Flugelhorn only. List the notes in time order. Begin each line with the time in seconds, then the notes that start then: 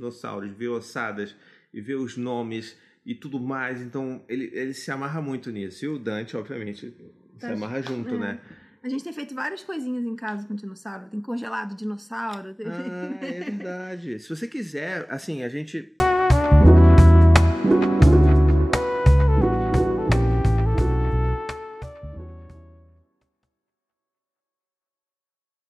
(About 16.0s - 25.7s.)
Already playing: F#4
16.31 D4
16.66 E4
18.72 B4
19.28 A4
19.41 F#4
19.98 A4
20.10 G4
20.66 A4
21.82 D5
22.17 C#5